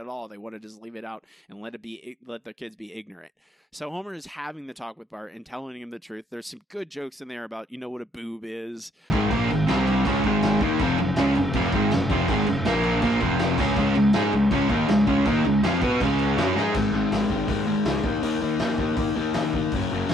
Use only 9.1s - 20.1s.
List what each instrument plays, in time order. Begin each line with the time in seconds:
9.12 picked electric bass G#1, overdriven electric guitar G#2 D#3 G#3, kick, crash
9.30 picked electric bass A#1, overdriven electric guitar A#2 F3, kick, crash
9.35 overdriven electric guitar A#3
9.50 picked electric bass G#1, overdriven electric guitar G#2 D#3, crash
9.68 picked electric bass C2, overdriven electric guitar C3 G3 C4, snare, crash
9.87 crash
10.05 picked electric bass C#2, overdriven electric guitar C#3 G#3 C#4, kick, crash
10.24 picked electric bass G#1, overdriven electric guitar G#2 D#3 G#3, kick, crash
10.42 snare, crash
10.61 picked electric bass D#2, overdriven electric guitar D#3 A#3 D#4, kick, crash
10.79 picked electric bass F1, overdriven electric guitar F2 C3 F3, kick, crash
10.98 picked electric bass F1, overdriven electric guitar F#2 C#3, crash
11.16 picked electric bass C#2, overdriven electric guitar C#3 G#3 C#4, snare, crash
11.35 picked electric bass F1, overdriven electric guitar F#2 C#3, crash
11.53 picked electric bass F1, overdriven electric guitar F2 C3 F3, kick, crash
11.72 picked electric bass G#1, overdriven electric guitar G#2 D#3 G#3, kick, crash
11.91 picked electric bass F1, overdriven electric guitar F#2 C#3, snare, crash
12.10 picked electric bass F1, overdriven electric guitar F2 C3 F3, kick, crash
12.28 picked electric bass G#1, overdriven electric guitar G#2 D#3 G#3, kick, crash
12.46 picked electric bass F1, overdriven electric guitar F#2 C#3, crash
12.65 picked electric bass A#1, overdriven electric guitar A#2 F3 A#3, snare, crash
12.83 crash
13.02 picked electric bass A#1, overdriven electric guitar A#2 F3 A#3, kick, crash
13.21 picked electric bass F1, overdriven electric guitar F2 C3 F3, kick, crash
13.39 snare, crash
13.58 picked electric bass C#2, overdriven electric guitar C#3 G#3 C#4, kick, crash
13.76 picked electric bass C#2, overdriven electric guitar C#3 G#3 C#4, kick, crash
13.95 picked electric bass C#2, overdriven electric guitar C#3 G#3, crash
14.13 picked electric bass G#2, overdriven electric guitar G#3 D#4 G#4, snare, crash
14.32 picked electric bass C#2, overdriven electric guitar C#3 G#3, crash
14.51 picked electric bass C#2, overdriven electric guitar C#3 G#3 C#4, kick, crash
14.70 picked electric bass D#2, overdriven electric guitar D#3 A#3 D#4, kick, crash
14.88 picked electric bass C#2, overdriven electric guitar C#3 G#3, snare, crash
15.07 picked electric bass C#2, overdriven electric guitar C#3 G#3 C#4, kick, crash
15.26 picked electric bass D#2, overdriven electric guitar D#3 A#3 D#4, kick, crash
15.44 picked electric bass C#2, overdriven electric guitar C#3 G#3, crash
15.63 picked electric bass F2, overdriven electric guitar F3 C4 F4, snare, crash
15.81 picked electric bass B2, overdriven electric guitar B3 F#4 B4, kick, crash
16.00 picked electric bass C#2, overdriven electric guitar C#3 G#3 C#4, kick, crash
16.19 crash
16.37 picked electric bass F#2, overdriven electric guitar F#3 C#4 F#4, snare, crash
16.56 picked electric bass G#2, overdriven electric guitar G#3 D#4 G#4, snare
16.74 picked electric bass G#1, overdriven electric guitar G#2 D#3 G#3, kick, crash
16.92 picked electric bass G#1, overdriven electric guitar G#2 D#3 G#3
17.11 picked electric bass G#1, overdriven electric guitar G#2 D#3 G#3, snare, open hi-hat
17.30 picked electric bass G#1, overdriven electric guitar G#2 D#3 G#3, kick
17.48 picked electric bass D#2, overdriven electric guitar G#2 D#3 G#3, kick, open hi-hat
17.67 overdriven electric guitar G#2 D#3 G#3
17.85 picked electric bass C#2, overdriven electric guitar G#2 D#3 G#3, snare, open hi-hat
18.04 picked electric bass D#2, overdriven electric guitar D#3 A#3 D#4, kick
18.23 picked electric bass D#2, overdriven electric guitar D#3 A#3 D#4, open hi-hat
18.41 picked electric bass D#2, overdriven electric guitar D#3 A#3 D#4
18.59 picked electric bass D#2, overdriven electric guitar D#3 A#3 D#4, snare, open hi-hat
18.78 picked electric bass D#2, overdriven electric guitar D#3 A#3 D#4, kick
18.96 picked electric bass D#2, overdriven electric guitar D#3 A#3 D#4, kick, open hi-hat
19.16 picked electric bass D#2, overdriven electric guitar D#3 A#3 D#4
19.34 picked electric bass D#2, overdriven electric guitar D#3 A#3 D#4, snare, open hi-hat
19.53 overdriven electric guitar D#3 A#3 D#4, kick
19.71 picked electric bass F#1, overdriven electric guitar F#2 C#3 F#3, kick, open hi-hat
19.92 picked electric bass F#1, overdriven electric guitar F#2 C#3 F#3
20.09 picked electric bass F#1, overdriven electric guitar F#2, snare, open hi-hat